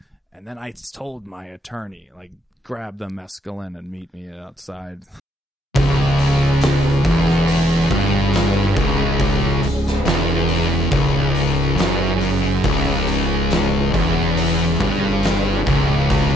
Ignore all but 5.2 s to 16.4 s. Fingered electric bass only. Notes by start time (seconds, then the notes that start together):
5.76 C#1
7.05 E1
7.90 G1
8.77 C#1
9.62 C#1
10.05 E1
10.92 C#1
11.78 F#1
12.64 C#1
13.94 E1
14.80 G1
15.67 C#1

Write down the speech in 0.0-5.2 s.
and then I told my attorney like grab the mescaline and meet me outside